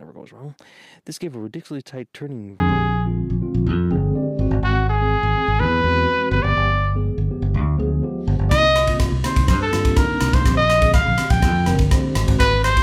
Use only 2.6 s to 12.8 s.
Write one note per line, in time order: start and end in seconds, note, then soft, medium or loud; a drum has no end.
2.60 3.06 G#4 medium
2.68 3.21 A#1 medium
2.68 2.80 D3 medium
2.68 2.81 G#3 medium
2.68 2.80 C4 medium
2.68 2.81 G4 medium
2.81 2.87 C4 soft
2.81 2.88 G4 soft
3.04 3.28 D3 medium
3.04 3.29 G#3 medium
3.04 3.28 C4 medium
3.04 3.29 F4 medium
3.29 3.40 A#1 medium
3.29 3.35 C4 soft
3.29 3.36 F4 soft
3.41 3.64 D3 medium
3.41 3.65 G#3 medium
3.41 3.64 C4 medium
3.41 3.65 F4 medium
3.54 3.68 A#1 medium
3.66 3.92 F2 loud
3.66 3.72 C4 soft
3.90 4.11 G1 medium
3.90 4.13 D3 loud
3.90 4.13 G#3 medium
3.90 4.14 C4 medium
3.90 4.14 G#4 loud
3.90 4.13 G5 medium
4.14 4.39 D3 medium
4.14 4.38 G#3 medium
4.14 4.39 C4 medium
4.14 4.40 G4 medium
4.14 4.60 D5 medium
4.39 4.49 G#1 medium
4.39 4.74 E3 medium
4.39 4.74 G#3 medium
4.39 4.74 C4 medium
4.39 4.75 F#4 loud
4.51 4.61 G#1 medium
4.63 5.15 G#1 medium
4.63 4.86 F#4 medium
4.75 4.81 C4 soft
4.75 4.82 F#4 soft
4.89 5.61 G#4 medium
5.00 5.23 E3 medium
5.00 5.23 G#3 medium
5.00 5.23 C4 medium
5.00 5.24 G#4 medium
5.23 5.34 G#1 medium
5.23 5.30 C4 soft
5.23 5.31 F#4 soft
5.36 5.59 E3 medium
5.36 5.59 G#3 medium
5.36 5.58 C4 medium
5.36 5.60 G#4 medium
5.48 5.61 G#1 medium
5.59 5.80 E2 medium
5.59 5.66 C4 soft
5.59 5.67 G#4 soft
5.59 6.31 B4 loud
5.84 6.05 E2 medium
5.84 6.07 E3 medium
5.84 6.07 G#3 medium
5.84 6.08 C4 medium
5.84 6.08 F#4 loud
6.09 6.33 E3 medium
6.09 6.32 G#3 medium
6.09 6.34 C4 medium
6.09 6.34 F#4 medium
6.31 6.43 G1 loud
6.31 6.67 F3 medium
6.31 6.68 G#3 medium
6.31 6.68 B3 medium
6.31 6.68 G4 medium
6.31 6.44 B4 medium
6.43 6.55 G1 medium
6.43 6.93 D5 loud
6.57 7.09 G1 medium
6.72 6.77 D4 soft
6.94 7.17 F3 medium
6.94 7.17 G#3 medium
6.94 7.16 B3 medium
6.94 7.18 G#4 medium
7.18 7.28 G1 medium
7.18 7.24 B3 soft
7.18 7.24 D4 soft
7.29 7.53 F3 medium
7.29 7.53 G#3 medium
7.29 7.53 B3 medium
7.29 7.54 G4 medium
7.42 7.56 G1 medium
7.54 7.75 D2 loud
7.54 7.60 B3 soft
7.54 7.61 G4 soft
7.77 8.00 D2 medium
7.77 8.01 F3 loud
7.77 8.01 G#3 medium
7.77 8.01 B3 medium
7.77 8.02 G#4 loud
8.02 8.49 F3 medium
8.02 8.49 G#3 medium
8.02 8.49 B3 medium
8.02 8.50 G4 medium
8.27 8.38 G1 medium
8.39 8.49 G1 medium
8.50 9.04 C2 medium
8.50 8.63 D3 medium
8.50 8.63 A#3 medium
8.50 8.62 C4 medium
8.50 8.64 D#4 loud
8.50 8.96 D#5 loud
8.50 kick medium
8.50 cross-stick medium
8.50 ride medium
8.63 8.69 C4 soft
8.63 8.70 F4 soft
8.76 cross-stick medium
8.76 ride medium
8.87 9.11 D3 medium
8.87 9.11 A#3 medium
8.87 9.11 C4 medium
8.87 9.12 F4 medium
8.87 kick medium
8.87 ride medium
9.00 kick medium
9.00 cross-stick medium
9.00 ride medium
9.12 9.22 C2 medium
9.12 9.18 C4 soft
9.24 9.47 D3 medium
9.24 9.47 A#3 medium
9.24 9.47 C4 medium
9.24 9.48 D#4 medium
9.24 9.47 C5 medium
9.24 cross-stick medium
9.24 ride medium
9.36 9.50 C2 medium
9.36 kick medium
9.36 ride medium
9.48 9.69 G2 medium
9.48 9.54 C4 soft
9.48 9.55 F4 soft
9.48 9.60 C5 medium
9.48 kick medium
9.48 cross-stick medium
9.48 ride medium
9.62 9.99 A4 medium
9.72 9.94 G2 medium
9.72 9.95 D3 medium
9.72 9.95 A#3 medium
9.72 9.96 C4 medium
9.72 9.96 F4 medium
9.72 cross-stick medium
9.72 ride medium
9.85 kick medium
9.85 ride medium
9.96 10.43 A#3 medium
9.96 10.43 C4 medium
9.96 10.43 D4 medium
9.96 10.43 D#4 medium
9.96 10.36 A#4 medium
9.96 kick loud
9.96 cross-stick medium
9.96 ride medium
10.21 10.32 C2 medium
10.21 cross-stick medium
10.21 ride medium
10.33 10.44 C2 medium
10.33 10.56 C5 medium
10.33 kick medium
10.33 ride medium
10.44 10.98 A#1 medium
10.44 10.56 D3 medium
10.44 10.57 G#3 medium
10.44 10.56 C4 medium
10.44 10.58 G4 loud
10.44 kick medium
10.44 cross-stick medium
10.44 ride medium
10.57 10.63 C4 soft
10.57 10.64 F4 soft
10.57 10.91 D#5 medium
10.70 cross-stick medium
10.70 ride medium
10.80 11.04 D3 medium
10.80 11.04 G#3 medium
10.80 11.04 C4 medium
10.80 11.05 G#4 medium
10.80 kick medium
10.80 ride medium
10.94 11.32 F5 medium
10.94 kick loud
10.94 cross-stick medium
10.94 ride medium
11.06 11.17 A#1 medium
11.06 11.12 C4 soft
11.06 11.13 G4 soft
11.17 11.41 D3 medium
11.17 11.41 G#3 medium
11.17 11.41 C4 medium
11.17 11.42 G4 medium
11.17 cross-stick medium
11.17 ride medium
11.30 11.44 A#1 medium
11.30 11.79 G5 medium
11.30 kick medium
11.30 ride medium
11.42 11.69 F2 medium
11.42 11.48 C4 soft
11.42 11.49 G4 soft
11.42 kick medium
11.42 cross-stick medium
11.42 ride medium
11.66 11.88 G1 medium
11.66 11.89 D3 medium
11.66 11.90 G#3 medium
11.66 11.90 C4 medium
11.66 11.90 A#4 medium
11.66 cross-stick medium
11.66 ride medium
11.79 kick medium
11.79 ride medium
11.90 12.15 D3 medium
11.90 12.14 G#3 medium
11.90 12.14 C4 medium
11.90 12.16 G4 medium
11.90 12.37 C5 medium
11.90 kick loud
11.90 cross-stick medium
11.90 ride medium
12.14 12.26 G#1 medium
12.14 12.50 E3 medium
12.14 12.50 G#3 medium
12.14 12.50 C4 medium
12.14 12.51 F#4 loud
12.14 cross-stick loud
12.14 ride medium
12.28 12.38 G#1 loud
12.28 kick medium
12.28 ride medium
12.39 12.83 G#1 medium
12.39 12.62 B4 loud
12.39 kick medium
12.39 cross-stick medium
12.39 ride medium
12.52 12.58 C4 soft
12.52 12.59 D4 soft
12.64 12.83 C5 loud
12.64 cross-stick medium
12.64 ride medium
12.76 12.83 E3 medium
12.76 12.83 G#3 medium
12.76 12.83 C4 medium
12.76 12.83 F#4 medium
12.76 kick medium
12.76 ride medium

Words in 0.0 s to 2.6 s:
never goes wrong. This gave a ridiculously tight turning